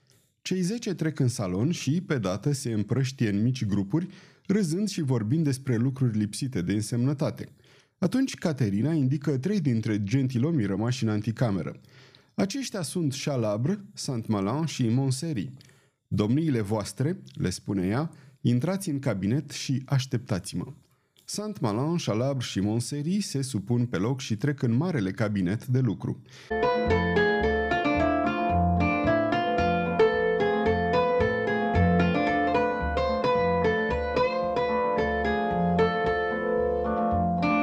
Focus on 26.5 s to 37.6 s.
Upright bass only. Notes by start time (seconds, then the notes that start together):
Already playing: D2
26.86 F2
27.40 D2
27.95 E2
28.49 F2
29.04 A2
29.57 F2
30.12 F2
30.65 F2
31.19 A2
31.74 F2
32.27 E2
32.80 D2
33.35 F2
33.89 D2
34.42 D2
34.97 D2
35.51 F2
36.04 D2
36.57 D2
37.11 F2